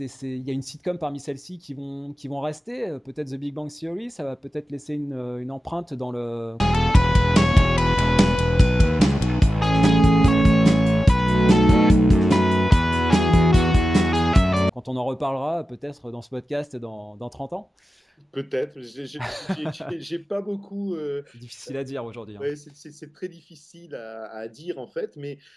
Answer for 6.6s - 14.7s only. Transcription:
6.60 6.86 E1 loud
6.60 6.75 E3 loud
6.60 6.74 B3 loud
6.60 6.74 C#4 medium
6.60 6.74 G#4 medium
6.74 6.95 E3 medium
6.74 6.95 B3 medium
6.74 6.95 C#4 medium
6.74 6.96 G#4 loud
6.74 6.94 A4 medium
6.74 ride medium
6.94 7.14 E1 medium
6.94 7.15 E3 medium
6.94 7.16 C#4 medium
6.94 7.17 G#4 medium
6.94 7.36 B4 medium
6.94 kick loud
6.94 ride medium
7.15 7.52 E1 medium
7.15 7.36 E3 loud
7.15 7.36 B3 loud
7.15 7.36 C#4 loud
7.15 7.37 G#4 loud
7.15 kick medium
7.15 ride medium
7.36 7.56 E3 medium
7.36 7.56 B3 loud
7.36 7.56 C#4 loud
7.36 7.77 C#5 medium
7.36 snare loud
7.36 ride loud
7.56 7.94 E1 medium
7.56 7.76 E3 loud
7.56 7.76 B3 loud
7.56 7.77 G#4 medium
7.56 kick loud
7.56 ride medium
7.77 7.98 E3 loud
7.77 7.98 B3 loud
7.77 7.98 E4 loud
7.77 7.99 G#4 loud
7.77 8.97 B4 medium
7.77 ride loud
7.97 8.35 E1 medium
7.97 8.18 E3 medium
7.97 8.18 B3 medium
7.97 8.19 E4 medium
7.97 8.19 G#4 medium
7.97 ride medium
8.18 8.38 E3 medium
8.18 8.39 G#4 loud
8.18 snare loud
8.18 ride loud
8.38 8.57 E1 medium
8.38 8.58 E3 medium
8.38 8.59 B3 medium
8.38 8.59 E4 medium
8.38 8.59 G#4 loud
8.38 ride medium
8.59 8.78 B1 medium
8.59 8.80 E3 medium
8.59 8.81 E4 medium
8.59 8.81 G#4 medium
8.59 kick loud
8.59 ride loud
8.79 8.99 D#2 medium
8.79 9.00 E3 loud
8.79 9.01 E4 loud
8.79 9.02 G#4 loud
8.79 kick medium
8.79 ride medium
8.99 9.19 C#2 medium
8.99 9.22 E4 medium
8.99 9.22 G#4 medium
8.99 snare loud
8.99 ride medium
9.21 9.40 B1 medium
9.21 9.40 E3 medium
9.21 9.42 B3 medium
9.21 9.42 E4 medium
9.21 9.42 G#4 medium
9.21 ride medium
9.41 9.98 A1 medium
9.41 11.07 E3 medium
9.41 11.08 A3 medium
9.41 11.08 C#4 medium
9.41 11.08 G#4 medium
9.41 kick medium
9.41 closed hi-hat medium
9.62 9.84 G#4 medium
9.62 closed hi-hat soft
9.74 snare soft
9.83 10.27 G#4 medium
9.83 snare loud
9.83 closed hi-hat medium
10.04 10.22 A1 medium
10.04 kick medium
10.04 closed hi-hat medium
10.24 10.43 A1 medium
10.24 11.09 C#5 medium
10.24 kick medium
10.24 closed hi-hat medium
10.45 11.01 A1 medium
10.45 kick medium
10.45 closed hi-hat medium
10.65 snare medium
10.65 closed hi-hat medium
10.86 closed hi-hat medium
11.07 11.71 B1 medium
11.07 12.72 F#3 medium
11.07 12.73 A3 medium
11.07 12.73 D#4 medium
11.07 12.75 F#4 medium
11.07 11.51 B4 medium
11.07 kick loud
11.07 closed hi-hat medium
11.28 closed hi-hat medium
11.49 11.88 A4 medium
11.49 snare medium
11.49 closed hi-hat medium
11.69 11.88 B2 medium
11.69 kick medium
11.69 closed hi-hat medium
11.90 12.08 B1 medium
11.90 kick medium
11.90 closed hi-hat medium
12.10 12.66 F#2 medium
12.10 kick medium
12.10 closed hi-hat medium
12.20 snare soft
12.30 12.70 B4 medium
12.30 snare medium
12.30 closed hi-hat medium
12.51 closed hi-hat medium
12.71 13.27 E2 medium
12.71 14.37 E3 medium
12.71 14.37 B3 medium
12.71 14.38 E4 medium
12.71 13.14 B4 medium
12.71 kick loud
12.71 closed hi-hat medium
12.75 14.39 F#4 medium
12.93 closed hi-hat medium
13.10 13.50 G#4 medium
13.10 snare loud
13.10 closed hi-hat medium
13.33 13.52 E2 medium
13.33 kick medium
13.33 closed hi-hat medium
13.53 13.73 E2 medium
13.53 14.12 F#4 medium
13.53 kick medium
13.53 closed hi-hat medium
13.74 14.30 E2 medium
13.74 kick medium
13.74 closed hi-hat medium
13.95 snare medium
13.95 closed hi-hat medium
14.13 14.36 G#4 medium
14.13 closed hi-hat medium
14.33 14.70 F#2 loud
14.33 14.70 A3 medium
14.33 14.53 E5 medium
14.33 kick loud
14.33 closed hi-hat medium
14.39 14.70 D4 medium
14.39 14.70 F#4 medium
14.53 14.70 D5 medium
14.53 closed hi-hat medium

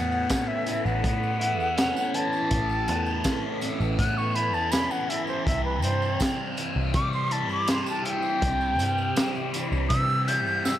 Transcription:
0.00 0.25 E2 medium
0.00 1.41 A2 medium
0.00 1.02 B3 medium
0.00 5.44 C#4 medium
0.00 10.79 E4 medium
0.00 5.43 A4 medium
0.00 5.43 B4 medium
0.00 0.49 F#5 loud
0.12 tambourine soft
0.30 1.75 C#4 medium
0.30 kick medium
0.30 snare loud
0.30 closed hi-hat medium
0.30 tambourine loud
0.48 0.86 E5 medium
0.66 2.13 E3 medium
0.66 closed hi-hat medium
0.66 tambourine medium
0.85 1.02 A1 medium
0.85 2.16 F#5 medium
0.85 tambourine soft
1.04 1.59 A2 medium
1.04 2.86 B3 medium
1.04 kick loud
1.04 closed hi-hat medium
1.04 tambourine soft
1.23 tambourine soft
1.39 4.35 E4 medium
1.39 closed hi-hat medium
1.59 1.91 E2 medium
1.59 tambourine soft
1.77 3.23 C#4 medium
1.77 snare loud
1.77 closed hi-hat medium
1.77 tambourine loud
1.96 tambourine medium
2.14 3.61 E3 medium
2.14 3.58 A5 medium
2.14 closed hi-hat medium
2.33 tambourine soft
2.50 2.89 A1 medium
2.50 4.35 A2 medium
2.50 kick loud
2.50 closed hi-hat loud
2.69 tambourine soft
2.87 3.21 E2 medium
2.87 3.97 B3 medium
2.87 closed hi-hat medium
2.87 tambourine medium
3.06 tambourine soft
3.24 4.71 C#4 medium
3.24 kick medium
3.24 snare loud
3.24 closed hi-hat medium
3.24 tambourine loud
3.61 5.09 E3 medium
3.61 snare soft
3.61 closed hi-hat medium
3.61 tambourine medium
3.80 3.97 A1 medium
3.80 tambourine soft
3.99 4.54 A2 loud
3.99 5.47 B3 medium
3.99 4.19 F#6 loud
3.99 kick loud
3.99 closed hi-hat loud
3.99 tambourine soft
4.17 4.37 C#6 medium
4.17 tambourine soft
4.35 7.30 E4 medium
4.35 4.56 B5 loud
4.35 closed hi-hat medium
4.54 4.86 E2 loud
4.54 4.73 A5 medium
4.54 tambourine soft
4.71 5.47 C#4 medium
4.71 4.92 B5 medium
4.71 snare loud
4.71 closed hi-hat medium
4.71 tambourine loud
4.91 5.11 F#5 medium
4.91 tambourine medium
5.09 6.57 E3 medium
5.09 5.27 E5 medium
5.09 closed hi-hat medium
5.27 5.45 C5 medium
5.27 tambourine soft
5.45 5.84 C2 medium
5.45 7.31 C3 medium
5.45 10.79 C4 medium
5.45 10.79 G4 medium
5.45 10.79 C5 medium
5.45 5.64 E5 loud
5.45 kick loud
5.45 closed hi-hat medium
5.65 5.82 B4 medium
5.82 6.16 G2 medium
5.82 6.92 G3 medium
5.82 6.19 C5 medium
5.82 closed hi-hat medium
5.82 tambourine medium
6.02 tambourine soft
6.19 7.66 C4 medium
6.19 kick medium
6.19 snare loud
6.19 closed hi-hat medium
6.19 tambourine loud
6.57 8.03 E3 medium
6.57 closed hi-hat medium
6.57 tambourine medium
6.76 6.92 C2 medium
6.93 7.48 C3 medium
6.93 8.77 G3 medium
6.93 7.12 D6 loud
6.93 kick loud
6.93 closed hi-hat medium
6.93 tambourine soft
7.13 7.33 C6 loud
7.13 tambourine soft
7.31 9.16 E4 medium
7.31 7.49 A5 medium
7.31 closed hi-hat medium
7.48 7.81 G2 loud
7.48 7.68 D6 loud
7.48 tambourine soft
7.67 9.15 C4 medium
7.67 7.87 C6 medium
7.67 snare loud
7.67 closed hi-hat medium
7.67 tambourine loud
7.86 8.05 A5 medium
7.86 tambourine medium
8.04 9.52 E3 medium
8.04 9.50 G5 loud
8.04 closed hi-hat medium
8.22 tambourine soft
8.41 8.80 C2 medium
8.41 10.26 C3 medium
8.41 kick loud
8.41 closed hi-hat loud
8.41 tambourine soft
8.61 tambourine soft
8.78 9.12 G2 medium
8.78 9.88 G3 medium
8.78 closed hi-hat medium
8.78 tambourine medium
8.98 tambourine soft
9.16 10.62 C4 medium
9.16 snare loud
9.16 closed hi-hat medium
9.16 tambourine loud
9.35 tambourine soft
9.53 10.79 E3 medium
9.53 closed hi-hat medium
9.53 tambourine medium
9.72 9.88 C2 medium
9.72 tambourine soft
9.89 10.46 C3 medium
9.89 10.79 G3 medium
9.89 10.29 E6 loud
9.89 kick loud
9.89 closed hi-hat loud
9.89 tambourine soft
10.10 tambourine soft
10.26 10.79 E4 medium
10.26 10.67 G6 loud
10.26 closed hi-hat medium
10.26 tambourine medium
10.46 10.78 G2 loud
10.46 tambourine soft
10.63 10.79 C4 medium
10.63 10.79 E6 loud
10.63 snare medium
10.63 tambourine loud

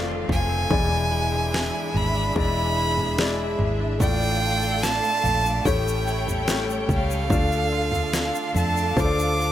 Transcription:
0.00 0.25 F1 loud
0.00 0.69 F2 medium
0.00 0.67 F3 medium
0.00 0.27 A3 medium
0.00 0.73 A3 medium
0.00 0.48 C4 medium
0.00 0.67 C4 medium
0.00 0.72 F4 medium
0.00 0.67 A4 medium
0.00 0.72 D5 medium
0.00 0.67 F5 medium
0.00 downlifter medium
0.08 0.78 F4 medium
0.28 0.67 F1 medium
0.28 0.78 A3 medium
0.28 kick medium
0.28 floor tom medium
0.32 1.99 G#5 loud
0.49 0.78 C4 medium
0.70 1.70 E1 medium
0.70 2.34 E2 medium
0.70 3.97 E3 medium
0.70 1.91 E3 medium
0.70 2.28 G#3 medium
0.70 3.97 D4 medium
0.70 2.28 E4 medium
0.70 3.97 G#4 medium
0.70 2.28 D5 medium
0.70 3.97 E5 medium
0.70 kick loud
0.70 floor tom loud
0.91 1.53 D4 medium
1.11 1.72 E4 medium
1.32 1.93 G#3 medium
1.53 2.15 D4 medium
1.53 snare loud
1.73 2.76 E4 medium
1.94 2.33 G#1 medium
1.94 2.97 G#3 medium
1.94 2.37 B5 loud
1.94 floor tom medium
2.15 2.56 D4 medium
2.35 3.55 E1 loud
2.35 4.00 E2 medium
2.35 3.14 G#3 medium
2.35 3.14 E4 medium
2.35 3.15 D5 medium
2.35 3.56 B5 loud
2.35 kick medium
2.35 floor tom medium
2.56 3.18 D4 medium
2.77 3.38 E4 medium
2.98 3.58 G#3 medium
2.98 floor tom medium
3.18 3.96 G#3 medium
3.18 3.79 D4 medium
3.18 3.97 E4 medium
3.18 3.97 D5 medium
3.18 snare loud
3.39 4.09 E4 medium
3.59 3.98 G#1 medium
3.59 4.09 G#3 medium
3.59 floor tom medium
3.80 4.09 D4 medium
3.99 4.99 A1 loud
3.99 5.20 A2 medium
3.99 5.64 A2 medium
3.99 7.27 A3 medium
3.99 5.57 A3 medium
3.99 5.57 F4 medium
3.99 5.64 A4 medium
3.99 5.63 D5 medium
3.99 5.58 D5 medium
3.99 5.63 F5 medium
3.99 4.84 G5 loud
3.99 kick loud
3.99 floor tom loud
3.99 shaker medium
4.21 4.82 D4 medium
4.21 shaker soft
4.42 5.02 F4 medium
4.62 5.24 A3 medium
4.62 shaker soft
4.83 5.44 D4 medium
4.83 5.67 A5 loud
4.83 snare loud
4.83 shaker medium
5.03 5.73 F4 medium
5.03 shaker medium
5.24 5.62 A#1 medium
5.24 6.27 A3 medium
5.24 floor tom medium
5.24 shaker soft
5.45 5.74 D4 medium
5.45 shaker soft
5.64 6.85 A1 medium
5.64 7.39 A2 medium
5.64 6.85 A2 medium
5.64 6.44 A3 medium
5.64 6.44 G4 medium
5.64 9.51 A4 medium
5.64 7.28 C#5 medium
5.64 6.44 C#5 medium
5.64 7.28 G5 medium
5.64 6.48 G5 medium
5.64 kick medium
5.64 floor tom medium
5.64 shaker medium
5.86 6.47 C#4 medium
5.86 shaker soft
6.07 6.69 E4 medium
6.07 shaker soft
6.27 6.89 G3 medium
6.27 floor tom medium
6.27 shaker soft
6.48 7.26 A3 medium
6.48 7.09 C#4 medium
6.48 7.27 G4 medium
6.48 7.27 C#5 medium
6.48 snare loud
6.48 shaker medium
6.70 shaker soft
6.89 7.27 C#2 medium
6.89 7.39 G3 medium
6.89 kick medium
6.89 floor tom medium
6.89 shaker soft
6.93 8.53 F5 loud
7.10 7.39 C#4 medium
7.10 shaker soft
7.28 8.30 D2 loud
7.28 9.51 D3 medium
7.28 8.96 D3 medium
7.28 8.51 D3 medium
7.28 8.88 A3 medium
7.28 9.51 D4 medium
7.28 8.89 F4 medium
7.28 8.89 D5 medium
7.28 9.51 F5 medium
7.28 kick loud
7.28 floor tom loud
7.28 shaker medium
7.52 8.12 D4 medium
7.52 shaker soft
7.72 8.34 F4 medium
7.92 8.55 A3 medium
7.92 floor tom medium
7.92 shaker soft
8.13 8.75 D4 medium
8.13 snare loud
8.13 shaker medium
8.35 9.39 F4 medium
8.35 shaker soft
8.55 8.94 F2 medium
8.55 9.51 A3 medium
8.55 9.01 A5 medium
8.55 floor tom medium
8.55 shaker soft
8.76 9.17 D4 medium
8.76 shaker soft
8.96 9.51 D2 medium
8.96 9.51 D3 medium
8.96 9.51 A3 medium
8.96 9.51 F4 medium
8.96 9.04 C5 medium
8.96 9.51 D6 medium
8.96 kick medium
8.96 floor tom medium
8.96 shaker medium
9.04 9.51 D5 medium
9.19 9.51 D4 medium
9.19 shaker medium
9.40 9.51 F4 medium
9.40 shaker soft

